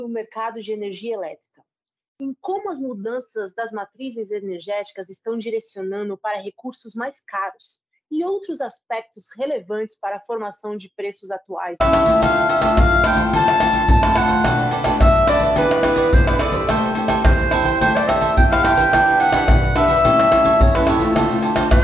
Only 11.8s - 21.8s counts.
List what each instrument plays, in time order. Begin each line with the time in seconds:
Already playing: nylon-string guitar E3, clarinet E5
11.81 nylon-string guitar G3 C#4 E4, cavaquinho A4 C#5 E5, pandeiro, tamborim, high agogo, shaker
11.92 cavaquinho G4 A4 C#5 E5, pandeiro, tamborim, high agogo
12.05 nylon-string guitar A3 C4 F4, cavaquinho A4 C#5 E5, pandeiro, shaker, surdo
12.21 nylon-string guitar D3, cavaquinho D4 A4 C5 F5, clarinet F5, pandeiro, tamborim, low agogo, shaker, surdo
12.38 pandeiro, shaker
12.49 cavaquinho D4 A4 C5 F5, clarinet E5, pandeiro, low agogo, shaker
12.61 nylon-string guitar A3 C4 F4, cavaquinho D4 A4 C5 F5, pandeiro, tamborim, low agogo, shaker, surdo
12.77 nylon-string guitar A2, clarinet F5, pandeiro, tamborim, shaker, surdo
12.92 pandeiro, shaker
13.04 nylon-string guitar A3 C4 F4, cavaquinho D4 A4 C5 F5, clarinet G5, pandeiro, tamborim, high agogo, shaker
13.17 cavaquinho A4 C5 F5, pandeiro, shaker, surdo
13.33 nylon-string guitar D3, cavaquinho D4 A4 C5 F5, clarinet A5, pandeiro, low agogo, shaker, surdo
13.48 cavaquinho A4 C5 F5, pandeiro, tamborim, shaker
13.60 nylon-string guitar A3 C4 F4, cavaquinho D4 A4 C5 F5, pandeiro, tamborim, low agogo, shaker, surdo
13.73 cavaquinho D4 A4 C5 F5, pandeiro, shaker, surdo
13.88 nylon-string guitar A2, clarinet A5, pandeiro, shaker, surdo
14.03 nylon-string guitar A3 C4 F4, cavaquinho A4 C5 F5, pandeiro, tamborim, high agogo, shaker
14.15 cavaquinho D4 A4 C5 F5, clarinet F#5, pandeiro, tamborim, high agogo
14.28 cavaquinho A4 C5 F5, pandeiro, shaker, surdo
14.44 nylon-string guitar B2 A3 D4 F#4, cavaquinho D4 A4 B4 D5, pandeiro, tamborim, low agogo, shaker, surdo
14.60 pandeiro, shaker
14.71 cavaquinho D4 A4 B4 D5, pandeiro, low agogo, shaker
14.84 nylon-string guitar A3 D4 F#4, cavaquinho D4 A4 B4 D5, pandeiro, tamborim, low agogo, shaker, surdo
15.00 nylon-string guitar F#3, clarinet E5, pandeiro, tamborim, shaker, surdo
15.15 pandeiro, shaker
15.27 nylon-string guitar A3 D4 F#4, cavaquinho D4 A4 B4 D5, clarinet D5, pandeiro, tamborim, high agogo, shaker
15.40 cavaquinho A4 B4 D5, pandeiro, shaker, surdo
15.56 nylon-string guitar E3 B3 D4 G#4, cavaquinho E4 G#4 B4 D5, clarinet B4, pandeiro, low agogo, shaker, surdo
15.71 cavaquinho G#4 B4 D5, pandeiro, tamborim, shaker
15.83 nylon-string guitar B3 D4 G#4, cavaquinho E4 G#4 B4 D5, pandeiro, tamborim, low agogo, surdo
15.96 cavaquinho E4 G#4 B4 D5, pandeiro, shaker, surdo
16.13 nylon-string guitar B2, clarinet C5, pandeiro, shaker, surdo
16.27 nylon-string guitar B3 D4 G#4, cavaquinho G#4 B4 D5, clarinet B4, pandeiro, tamborim, high agogo, shaker
16.39 cavaquinho E4 G#4 B4 D5, clarinet A4, pandeiro, tamborim, high agogo, shaker
16.52 nylon-string guitar E4 G4 C5, cavaquinho G#4 B4 D5, pandeiro, shaker, surdo
16.69 nylon-string guitar A3, cavaquinho A4 C5 E5 G5, pandeiro, tamborim, low agogo, shaker, surdo
16.83 pandeiro, shaker
16.95 cavaquinho A4 C5 E5 G5, pandeiro, low agogo, shaker
17.08 nylon-string guitar E4 G4 C5, cavaquinho A4 C5 E5 G5, pandeiro, tamborim, low agogo, shaker, surdo
17.25 nylon-string guitar E3, clarinet C5, pandeiro, tamborim, shaker, surdo
17.40 pandeiro, shaker
17.51 nylon-string guitar E4 G4 C5, cavaquinho A4 C5 E5 G5, pandeiro, tamborim, high agogo, shaker
17.65 cavaquinho C5 E5 G5, pandeiro, shaker, surdo
17.81 nylon-string guitar A3, cavaquinho A4 C5 E5 G5, clarinet C5, pandeiro, low agogo, shaker, surdo
17.96 cavaquinho C5 E5 G5, clarinet D5, pandeiro, tamborim, shaker
18.07 nylon-string guitar E4 G4 C5, cavaquinho A4 C5 E5 G5, clarinet E5, pandeiro, tamborim, low agogo, shaker, surdo
18.21 cavaquinho A4 C5 E5 G5, pandeiro, shaker, surdo
18.37 nylon-string guitar E3, clarinet G5, pandeiro, shaker, surdo
18.51 nylon-string guitar E4 G4 C5, cavaquinho C5 E5 G5, clarinet F5, pandeiro, tamborim, high agogo, shaker
18.63 cavaquinho A4 C5 E5 G5, clarinet G5, pandeiro, tamborim, high agogo, shaker
18.77 nylon-string guitar D4 G4 B4, cavaquinho C5 E5 G5, pandeiro, shaker, surdo
18.92 nylon-string guitar E3, cavaquinho D4 G4 B4 E5, pandeiro, tamborim, low agogo, shaker, surdo
19.08 pandeiro, shaker
19.20 cavaquinho D4 G4 B4 E5, clarinet F#5, pandeiro, low agogo, shaker
19.32 nylon-string guitar D4 G4 B4, cavaquinho D4 G4 B4 E5, pandeiro, tamborim, low agogo, shaker, surdo
19.48 nylon-string guitar B2, pandeiro, tamborim, shaker, surdo
19.63 pandeiro, shaker
19.75 nylon-string guitar D4 G4 B4, cavaquinho D4 G4 B4 E5, clarinet E5, pandeiro, tamborim, high agogo, shaker
19.88 cavaquinho G4 B4 E5, pandeiro, shaker, surdo
20.04 nylon-string guitar A2 G3 C#4 E4, cavaquinho G4 A4 C#5 E5, pandeiro, low agogo, shaker, surdo
20.19 cavaquinho A4 C#5 E5, pandeiro, tamborim, shaker
20.31 nylon-string guitar G3 C#4 E4, cavaquinho G4 A4 C#5 E5, pandeiro, tamborim, low agogo, shaker, surdo
20.45 cavaquinho G4 A4 C#5 E5, pandeiro, shaker, surdo
20.60 nylon-string guitar E3, clarinet C#5, pandeiro, shaker, surdo
20.75 nylon-string guitar G3 C#4 E4, cavaquinho A4 C#5 E5, clarinet B4, pandeiro, tamborim, high agogo, shaker
20.87 cavaquinho G4 A4 C#5 E5, clarinet A4, pandeiro, tamborim, high agogo, shaker
20.99 nylon-string guitar A3 C4 F4, cavaquinho A4 C#5 E5, pandeiro, shaker, surdo
21.16 nylon-string guitar D3, cavaquinho D4 A4 C5 F5, pandeiro, tamborim, low agogo, shaker, surdo
21.31 nylon-string guitar A3 C4 F4, pandeiro, shaker
21.42 cavaquinho D4 A4 C5 F5, pandeiro, low agogo, shaker
21.56 cavaquinho D4 A4 C5 F5, pandeiro, tamborim, low agogo, shaker, surdo
21.71 nylon-string guitar A2 A3 C4 F4, clarinet C5, pandeiro, tamborim, shaker, surdo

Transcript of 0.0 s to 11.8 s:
o mercado de energia elétrica em como as mudanças das matrizes energéticas estão direcionando para recursos mais caros e outros aspectos relevantes para a formação de preços atuais